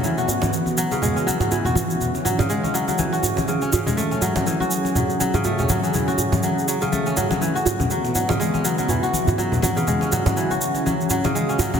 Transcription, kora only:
X:1
M:4/4
L:1/16
Q:"Swing 16ths" 1/4=122
K:Emix
V:1 name="Kora" clef=bass
E, F z4 F, C, G, C F, F, E, F z2 | z2 F, C, G, C F, F, E, F z2 C, C C, G, | A, C F, F, E, F z2 F, z F, C, A, C F, F, | E, F z2 F, z F, C, A, C F, F, E, F z2 |
F, z F, C, G, C F, F, E, F z2 F, z F, C, | G, C F, F, E, F z2 F, z F, C, G, C F, F, |]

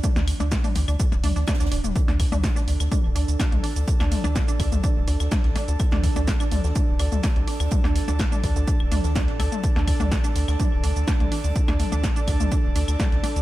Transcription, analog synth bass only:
X:1
M:4/4
L:1/16
Q:1/4=125
K:Cdor
V:1 name="Analog synth bass" clef=bass
z D,, z D,, z2 D,, D,, z D,,, D,, D,, z D,, D,,, D,,, | z D,, z D,, z2 D,, D,, z D,,, D,, D,, z C,, z D,, | z D,, z D,, z2 D,, D,, z D,,, D,, D,, z C,, z D,, | z D,, z D,, z2 D,, D,, z D,,, D,, D,, z C,, z D,, |
z D,, z D,, z2 D,, D,, z D,,, D,, D,,2 A,,, D,, z | z D,, z D,, z2 D,, D,, z D,,, D,, D,, z C,, z D,, | z D,, z D,, z2 D,, D,, z D,,, D,, D,, z C,, z D,, |]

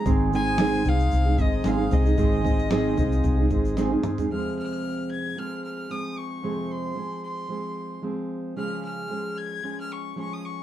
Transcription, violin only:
X:1
M:4/4
L:1/16
Q:"Swing 16ths" 1/4=113
K:Fphr
V:1 name="Violin"
z2 a4 f4 e2 f2 e2- | e12 z4 | f'2 f'4 a'2 f'2 f'2 e'2 d'2- | d'2 c'4 c'6 z4 |
f'2 f'4 a'3 f' d'2 d' e' d'2 |]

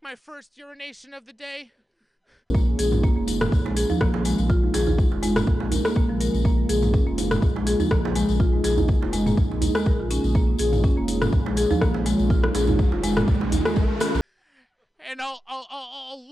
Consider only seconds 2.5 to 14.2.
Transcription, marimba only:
X:1
M:4/4
L:1/16
Q:"Swing 16ths" 1/4=123
K:Db
V:1 name="Marimba"
B, z A z B, B, z3 A, A F, B, z A, z | F z A z2 F A, B, z2 B B, B, F, B z | B, z A z D B, z3 A, A F, B, z A, z | F z A z2 F A, B, z3 A, B F D z |
B, z A z D B, z3 A, A F, B, z A, z | F z A z2 F A, B, z3 A, B F D z |]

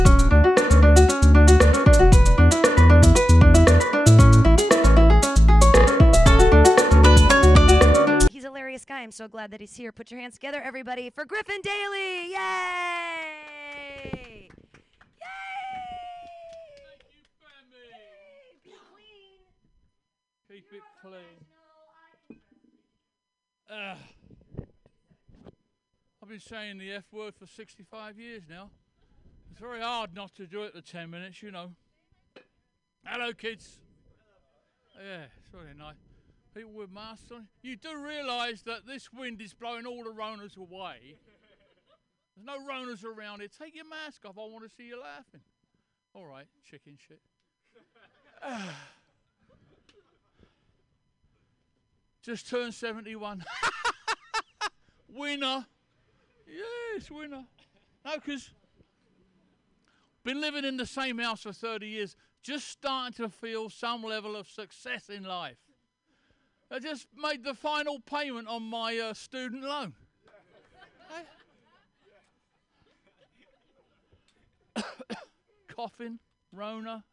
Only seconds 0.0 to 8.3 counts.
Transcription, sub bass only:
X:1
M:4/4
L:1/16
Q:1/4=116
K:Dlyd
V:1 name="Sub bass" clef=bass
D,,,2 D,, z2 D,,3 z D,,3 D,, z2 E,,,- | E,,,2 E,, z2 E,,3 z E,,3 E,, z2 A,,- | A,,2 A,,, z2 A,,,3 z A,,,3 A,,, z2 D,,,- | D,,,2 D,, z2 D,,3 z D,,3 D,, z2 D,,, |]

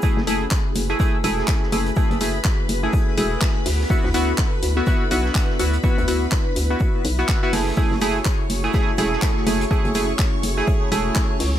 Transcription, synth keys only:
X:1
M:4/4
L:1/16
Q:"Swing 16ths" 1/4=124
K:F#m
V:1 name="Synth keys"
[A,EG] z [A,EG] z4 [A,EG] [A,EG] z [A,EG]4 [A,EG] z | [A,EG]2 [A,EG] z4 [A,EG]3 [A,EG]4 z2 | [B,EF] z [B,EF] z4 [B,EF] [B,EF] z [B,EF]4 [B,EF] z | [B,EF]2 [B,EF] z4 [B,EF]3 z [B,EF]2 [B,EF] [A,EG]2 |
[A,EG] z [A,EG] z4 [A,EG] [A,EG] z [A,EG]4 [A,EG] z | [A,EG]2 [A,EG] z4 [A,EG]3 [A,EG]4 z2 |]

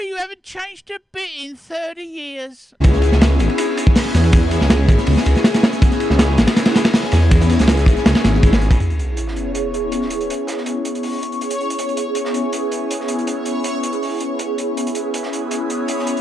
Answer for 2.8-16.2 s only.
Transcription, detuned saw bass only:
X:1
M:4/4
L:1/16
Q:1/4=161
K:C#m
V:1 name="Detuned saw bass" clef=bass
C,,3 C,,3 G,,, z6 z E,,2- | E,,3 C,,3 G,,, z C,, z C,, z4 z | z3 C,,3 G,,, z6 z E,,2- | E,,3 C,,3 G,,, z C,, z G,,,2 G,,,4 |
z16 | z16 | z16 | z16 |
z16 |]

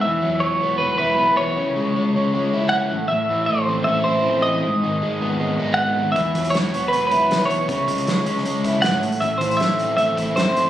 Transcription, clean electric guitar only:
X:1
M:4/4
L:1/8
Q:1/4=157
K:E
V:1 name="Clean electric guitar"
e2 c2 B B2 c- | c4- c z f2 | e2 =c2 e c2 d- | d4- d z f2 |
e2 c2 B B2 c- | c4- c z f2 | e =c e2 e2 c2 |]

